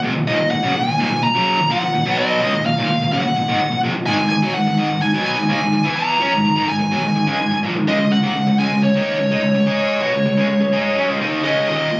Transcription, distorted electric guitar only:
0.02 F2 C3
0.15 D#2 A#2
0.27 D#2 A#2
0.39 D#2 A#2
0.51 D#2 A#2
0.63 F#2 C#3
0.75 D#2 A#2
0.87 D#2 A#2
0.99 D#2 A#2
1.11 D#2 A#2
1.23 D#2 A#2
1.35 F#2 C#3 F#3
1.58 D#2 A#2
1.70 A#2 F3
1.81 D#2 A#2
1.94 D#2 A#2
2.05 B2 F#3 B3
2.42 C#3 G#3
2.54 D#2 A#2
2.66 D#2 A#2
2.77 D#2 A#2
2.89 D#2 A#2
3.01 D#2 A#2
3.12 F#2 C#3
3.25 D#2 A#2
3.37 D#2 A#2
3.48 G#2 D#3
3.60 D#2 A#2
3.72 D#2 A#2
3.84 F2 C3
3.95 D#2 A#2
4.07 G#2 D#3
4.19 G#2 D#3
4.30 G#2 D#3
4.42 B2 F#3
4.55 G#2 D#3
4.67 G#2 D#3
4.78 G#2 D#3
4.90 G#2 D#3
5.02 G#2 D#3
5.14 B2 F#3 B3
5.37 G#2 D#3
5.49 D#3 A#3
5.61 G#2 D#3
5.73 G#2 D#3
5.84 E3 B3 E4
6.19 F#3 C#4
6.33 G#2 D#3
6.45 G#2 D#3
6.56 G#2 D#3
6.68 G#2 D#3
6.80 G#2 D#3
6.92 B2 F#3
7.03 G#2 D#3
7.16 G#2 D#3
7.27 C#3 G#3
7.39 G#2 D#3
7.51 G#2 D#3
7.63 A#2 F3
7.76 G#2 D#3
7.87 C#3 G#3
7.99 C#3 G#3
8.11 C#3 G#3
8.23 D#3 A#3
8.35 C#3 G#3
8.47 C#3 G#3
8.59 C#3 G#3
8.72 C#3 G#3
8.83 C#3 G#3
8.95 D#3 A#3 D#4
9.19 C#3 G#3
9.31 G#3 D#4
9.43 C#3 G#3
9.54 C#3 G#3
9.66 G#3 D#4 G#4
10.02 B3 F#4
10.14 C#3 G#3
10.26 C#3 G#3
10.37 C#3 G#3
10.48 C#3 G#3
10.61 C#3 G#3
10.73 G#3 D#4 G#4
10.96 F#3 C#4
11.08 C#3 G#3
11.21 D#3 A#3 D#4
11.44 C#3 G#3 C#4
11.68 D#2 A#2 D#3
11.92 D#2 A#2

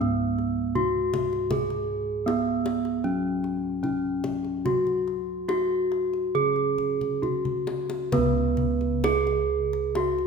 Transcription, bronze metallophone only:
0.01 B3
0.75 F#4
1.52 G#4
2.26 B3
3.04 C#4
3.83 C#4
4.66 F#4
5.48 F#4
6.35 G#4
7.22 F#4
8.13 B3
9.04 G#4
9.96 F#4

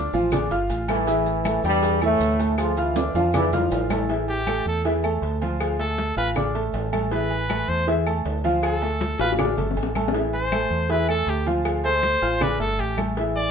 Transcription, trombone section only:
Already playing: D3 D4
0.90 E3 E4
1.65 G2 G3
2.03 A2 A3
2.60 F3 F4
2.79 E3 E4
3.17 D3 D4
3.36 E3 E4
3.54 F3 F4

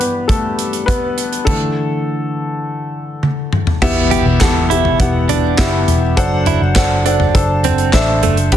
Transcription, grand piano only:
Already playing: G2 E3 G3 G4
0.00 B3 B4
0.28 A3 A4
0.86 B3 B4
1.45 D3 E3 A3 A4
3.82 B2 B3 E4 G4 E5
4.41 B3 E4 G4 A4
4.71 B3 E4 G4 E5
5.00 B3 E4 G4 F#5
5.58 B3 E4 G4 E5
6.17 F#3 D4 A4 C5 F#5
6.76 D4 A4 C5 F#5
7.06 D4 A4 C5 F#5
7.34 D4 A4 C5 A5
7.94 D4 A4 C5 E5
8.52 G2 D3 D4 G4 B4 G5

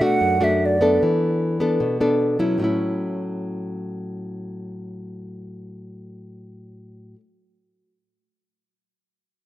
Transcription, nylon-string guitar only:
Already playing: B2
0.00 A3 D4 F#4
0.21 F#2
0.40 A3 D4 F#4
0.81 B3 D4 A4
1.03 E3
1.60 B3 D4 A4
1.80 B2
2.01 B3 D4 A4
2.39 F#3 C#4 E4
2.58 A2 F#3 C#4
2.64 E4

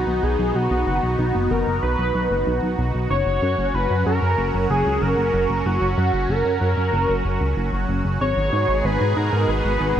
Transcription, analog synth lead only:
Already playing: F#4
0.24 G#4
0.56 F#4
0.87 F#4
1.51 A#4
1.83 B4
3.10 C#5
3.75 B4
4.06 A#4
4.70 G#4
5.02 A#4
5.66 F#4
5.98 F#4
6.30 A#4
8.21 C#5
8.85 B4
9.17 A#4
9.49 B4

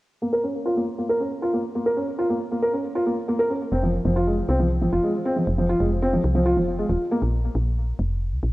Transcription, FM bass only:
3.72 F1
4.05 F1
4.49 C2
4.82 G#1
4.92 F1
5.47 F1
5.80 F1
6.24 C2
6.57 F1
6.90 D#1
7.22 A#1
7.55 A#1
7.99 F1
8.32 C#2
8.43 A#1

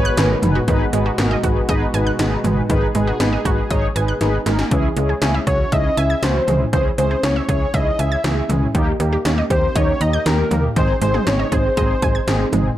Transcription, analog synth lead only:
Already playing: B4
5.47 C#5
5.72 D#5
5.97 E5
6.23 C5
6.73 C5
6.98 C5
7.24 C#5
7.49 C#5
7.74 D#5
7.99 E5
9.51 C5
9.76 C#5
10.01 D#5
10.26 A#4
10.77 C5
11.02 C5
11.27 C#5
11.52 C5

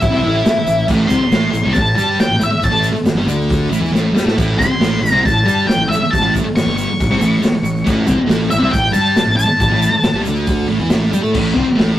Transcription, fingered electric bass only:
0.02 A1
0.15 C2
0.26 A1
0.47 muted fingered electric bass stroke
0.57 muted fingered electric bass stroke
0.66 A1
0.90 A1
1.10 C2
1.21 muted fingered electric bass stroke
1.30 A1
1.53 A1
1.65 C2
1.77 A1
1.96 G2
2.19 muted fingered electric bass stroke
2.29 A1
2.39 A1
2.50 muted fingered electric bass stroke
2.64 A1
2.72 A1
2.95 muted fingered electric bass stroke
3.05 muted fingered electric bass stroke
3.15 G1
3.26 D2
3.71 A1
3.81 E2
3.91 A1
4.12 G2
4.25 A2
4.38 A1
4.59 C2
4.69 muted fingered electric bass stroke
4.80 A1
5.01 A1
5.12 C2
5.26 A1
5.44 G2
5.65 muted fingered electric bass stroke
5.76 A1
5.88 A1
6.00 muted fingered electric bass stroke
6.13 A1
6.21 A1
6.45 muted fingered electric bass stroke
6.56 muted fingered electric bass stroke
6.66 G1
6.88 muted fingered electric bass stroke
7.00 A1
7.09 C2
7.20 A1
7.42 muted fingered electric bass stroke
7.52 muted fingered electric bass stroke
7.62 A1
7.86 A1
8.09 C2
8.20 muted fingered electric bass stroke
8.29 A1
8.52 A1
8.62 C2
8.74 A1
8.94 G2
9.16 muted fingered electric bass stroke
9.27 A1
9.37 A1
9.48 muted fingered electric bass stroke
9.61 A1
9.71 A1
9.92 muted fingered electric bass stroke
10.02 muted fingered electric bass stroke
10.14 G1
10.26 D2
10.68 A1
10.80 E2
10.91 A1
11.13 G2
11.24 A2
11.35 A1
11.56 C2
11.68 muted fingered electric bass stroke
11.79 A1

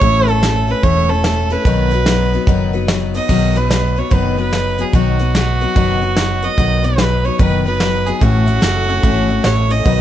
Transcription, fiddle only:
Already playing: C#5
0.29 A4
0.71 B4
0.83 C#5
1.10 A4
1.52 B4
3.16 D#5
3.57 B4
3.99 C#5
4.13 B4
4.40 B4
4.81 G#4
4.95 F#4
6.44 D#5
6.85 B4
7.25 C#5
7.39 B4
7.66 B4
8.06 G#4
8.22 F#4
9.45 C#5
9.71 D#5

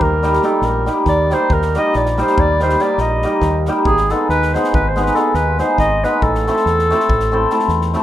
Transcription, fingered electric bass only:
0.02 D#2
0.62 A#1
1.06 D#2
1.50 D#2
1.95 A#1
2.39 D#2
2.98 A#1
3.42 D#2
3.86 G#1
4.29 D#2
4.73 G#1
5.34 D#2
5.78 G#1
6.22 A1
6.66 E2
7.09 A1
7.68 E2

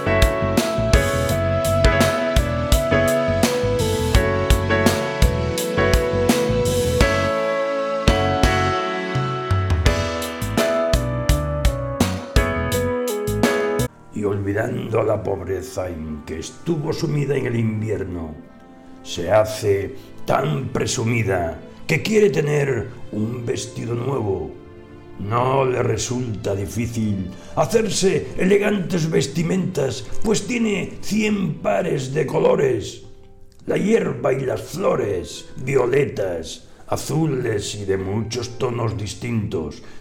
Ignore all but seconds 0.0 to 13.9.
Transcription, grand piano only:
Already playing: A3 E4 F#4 C#5
0.06 A3 E4 F#4 E5
0.93 B3 E4 G#4 C#5
1.84 B3 E4 G#4 B4
1.92 C#5
2.91 B3 E4 G#4 C#5
4.14 A3 E4 F#4 C#5
4.69 A3 E4 F#4 C#5
5.77 A3 E4 F#4 C#5
7.00 A3 C#4 E4 C#5
8.07 A3 C#4 E4
8.43 A3 E4 F#4 C#5
9.85 B3 E4 G#4 D5
10.57 B3 E4 G#4 D5
12.36 B3 E4 G#4 C#5
13.43 B3 E4 G#4 C#5

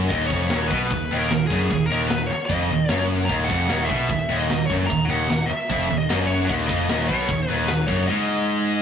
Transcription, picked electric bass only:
0.11 D#1
0.30 F1
0.52 D#1
0.71 B1
0.91 D#1
1.12 D#1
1.32 D#1
1.51 F#1
1.71 D#1
1.93 D#1
2.12 D#1
2.32 muted picked electric bass stroke
2.50 F1
2.71 D#1
2.90 F#1
3.30 D#1
3.50 F1
3.72 D#1
3.90 B1
4.10 D#1
4.32 D#1
4.51 D#1
4.70 F#1
4.91 D#1
5.11 D#1
5.30 D#1
5.52 muted picked electric bass stroke
5.70 F1
5.91 D#1
6.11 F#1
6.50 D#1
6.70 F1
6.90 D#1
7.10 B1
7.29 D#1
7.52 D#1
7.71 D#1
7.88 F#1

